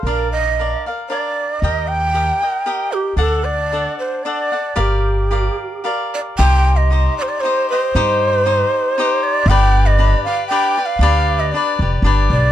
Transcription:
X:1
M:3/4
L:1/16
Q:"Swing" 1/4=116
K:Gm
V:1 name="Shakuhachi"
B2 e4 z2 d4 | e2 g8 G2 | A2 d4 c2 d4 | G8- G2 d2 |
[K:Cm] g3 e3 d/2 c/2 d c2 c2- | c8- c2 d2 | g3 e3 f2 g3 f- | f3 e d4 z2 d2 |]
V:2 name="Cavaquinho"
[DBdf]4 [DBdf]2 [Bdf]2 [DBdf]4 | [GBeg]4 [GBeg]2 [Beg]2 [GBeg]4 | [DAd^f]4 [DAdf]4 [DAdf]2 [Adf]2 | [GBdf]4 [GBdf]4 [GBdf]4 |
[K:Cm] [EGce]4 [EGce]4 [EGce]2 [Gce]2 | [EGce]4 [EGce]4 [EGce]4 | [DG=Bd]4 [DGBd]2 [GBd]2 [DGBd]2 [GBd]2 | [DG=Bd]4 [DGBd]2 [GBd]2 [DGBd]4 |]
V:3 name="Upright bass" clef=bass
B,,,8 z4 | E,,8 z4 | D,,8 z4 | G,,,8 z4 |
[K:Cm] C,,8 z4 | G,,8 z4 | G,,,8 z4 | D,,6 F,,,2 G,,,2 =B,,,2 |]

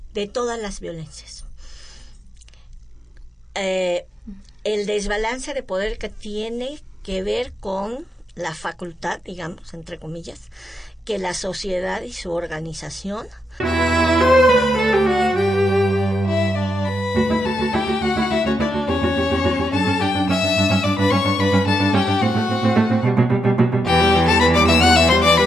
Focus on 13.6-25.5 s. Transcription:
X:1
M:6/8
L:1/16
Q:3/8=72
K:G
V:1 name="Violin"
G B G B G B d c d c d c | d B d B d B e2 d2 b2- | [K:D] b2 a2 g2 f2 e c d2 | c6 a2 g2 e'2- |
e'2 d' b c'2 b2 a2 g2 | f6 z6 | [K:Em] g3 a b d' e' f' e' c' d' b |]
V:2 name="Violin"
e4 c'2 b2 a g f2 | g6 E2 D2 B2- | [K:D] B2 A2 G2 F2 E C D2 | C6 A2 G2 e2- |
e2 d B c2 B2 A2 G2 | F6 z6 | [K:Em] G3 A B d e f e c d B |]
V:3 name="Viola"
E4 c2 B2 A G F2 | G6 z6 | [K:D] F E F F E F F E F F E F | G F G G F G D C D D C D |
D C D D C D D C D D C D | =C A, C C A, C G, F, G, G, F, G, | [K:Em] E, G, E, G, E, G, E, G, E, G, E, G, |]
V:4 name="Cello" clef=bass
E,,6 D,,6 | G,,8- G,,3 z | [K:D] D,, D,, D,, D,, D,, D,, D,, D,, D,, D,, D,, D,, | E,, E,, E,, E,, E,, E,, F,, F,, F,, F,, F,, F,, |
G,, G,, G,, G,, G,, G,, G,, G,, G,, G,, G,, G,, | A,, A,, A,, A,, A,, A,, B,, B,, B,, B,, B,, B,, | [K:Em] E,,12 |]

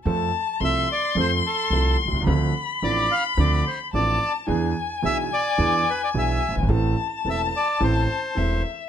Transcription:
X:1
M:4/4
L:1/16
Q:1/4=108
K:Am
V:1 name="Violin"
a4 c'12 | b12 a4 | ^g16 | a12 e4 |]
V:2 name="Bandoneon"
z4 e2 d2 c2 A4 z2 | z4 d2 f2 d2 c2 d3 z | z4 e2 d4 B d e3 z | z4 e2 d2 c6 z2 |]
V:3 name="Grand piano" clef=bass
[F,,F,A,CA]2 z2 [C,,C,F,A,CA]2 z2 [F,,F,A,CA]2 z2 [C,,C,F,A,CA]2 z/2 B,,,/2 C,,/2 ^C,,/2 | [D,,D,F,CDA]2 z2 [A,,,A,,F,CDA]2 z2 [D,,D,F,CDA]2 z2 [A,,,A,,F,CDA]2 z2 | [E,,E,B,D^G]2 z2 [B,,,B,,E,B,DG]2 z2 [E,,E,B,DG]2 z2 [B,,,B,,E,B,DG]2 z/2 ^F,,,/2 =G,,,/2 ^G,,,/2 | [A,,,A,,E,A,CA]2 z2 [E,,,E,,E,A,CA]2 z2 [A,,,A,,E,A,CA]2 z2 [E,,,E,,E,A,CA]2 z2 |]
V:4 name="Upright bass" clef=bass
F,,3/2 z2 z/2 C,,3/2 z2 z/2 F,,3/2 z2 z/2 C,,3/2 z B,,,/2 C,,/2 ^C,,/2 | D,,3/2 z2 z/2 A,,,3/2 z2 z/2 D,,3/2 z2 z/2 A,,,3/2 z2 z/2 | E,,3/2 z2 z/2 B,,,3/2 z2 z/2 E,,3/2 z2 z/2 B,,,3/2 z ^F,,,/2 G,,,/2 ^G,,,/2 | A,,,3/2 z2 z/2 E,,,3/2 z2 z/2 A,,,3/2 z2 z/2 E,,,3/2 z2 z/2 |]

